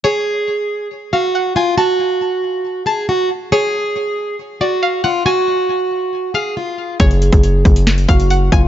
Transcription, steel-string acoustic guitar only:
X:1
M:4/4
L:1/8
Q:1/4=138
K:F#m
V:1 name="Steel-string acoustic guitar"
G4 z F2 ^E | F4- F G F z | G4 z F2 ^E | F4- F G ^E2 |
G4 z F2 ^E |]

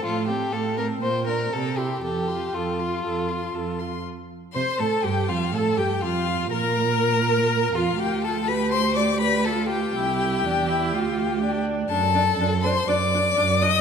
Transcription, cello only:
X:1
M:4/4
L:1/8
Q:1/4=122
K:F
V:1 name="Cello" clef=bass
A,,2 A,,2 B,,2 C,2 | F,,2 F,,2 F,,2 F,,2 | z2 C, A,, G,, F,, A,, G,, | F,,2 B,,4- B,, F,, |
D,,8 | C,,2 E,,2 D,,4 | [K:Dphr] ^F,,2 F,,2 F,,2 F,,2 |]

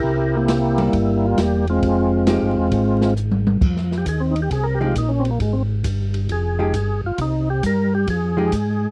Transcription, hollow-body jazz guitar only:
X:1
M:4/4
L:1/8
Q:"Swing" 1/4=134
K:Fm
V:1 name="Hollow-body jazz guitar"
z3 [G,B,=E] z4 | z2 [F,A,EG] z4 z | z4 z [F,A,EG] z2 | z4 z [F,A,EG] z2 |
z4 z [F,A,EG] z2 |]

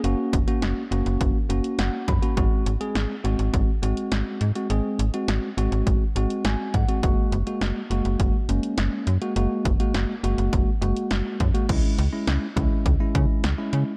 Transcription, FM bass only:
X:1
M:4/4
L:1/16
Q:1/4=103
K:F#mix
V:1 name="FM bass" clef=bass
F,,, z F,,, z F,,, z F,,, F,,, F,,, z F,,, z F,,, z F,, z | G,,, z G,,, z G,,, z G,,, G,,, G,,, z G,,, z G,,, z G,, z | G,,, z G,,, z G,,, z G,,, G,,, G,,, z G,,, z G,,, z G,, z | F,,, z F,,, z F,,, z F,,, F,,, F,,, z F,,, z F,,, z F,, z |
F,,, z F,,, z F,,, z F,,, F,,, F,,, z F,,, z F,,, z F,, z | C,, z C,, z C,, z C,, z C,, z C, z C,, z C, z |]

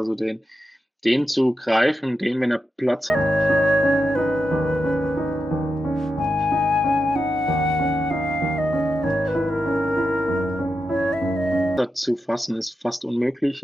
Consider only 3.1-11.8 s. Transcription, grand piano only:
X:1
M:3/4
L:1/8
Q:1/4=64
K:G#m
V:1 name="Grand piano"
(3G,,, D C (3D D,, C (3D D,, C | (3G,,, D C (3D D,, C (3D D,, C | (3G,,, E C (3E F,, C (3E F,, C |]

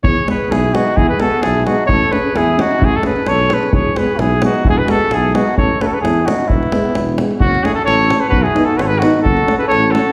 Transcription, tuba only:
X:1
M:2/4
L:1/8
Q:"Swing 16ths" 1/4=130
K:E
V:1 name="Tuba" clef=bass
E,, z B,,,2 | E,, z B,,,2 | A,,, z E,,2 | A,,, z B,,,2 |
E,,, z B,,,2 | E,,, z B,,,2 | A,,, z E,,2 | E,,, z E,,,2 |
F,,, z A,,,2 | B,,, z G,,,2 | F,,, z A,,,2 |]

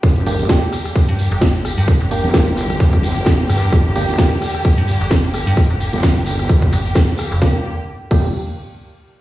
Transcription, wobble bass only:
X:1
M:4/4
L:1/16
Q:"Swing 16ths" 1/4=130
K:Gm
V:1 name="Wobble bass" clef=bass
G,,,3 G,,,2 z8 z3 | z3 G,,,2 G,,,3 G,,,3 G,,,3 G,,2 | G,,,3 G,,,2 z8 z3 | z3 G,,,2 G,,,3 G,,,2 z6 |
G,,, z4 z G,,,2 z8 |]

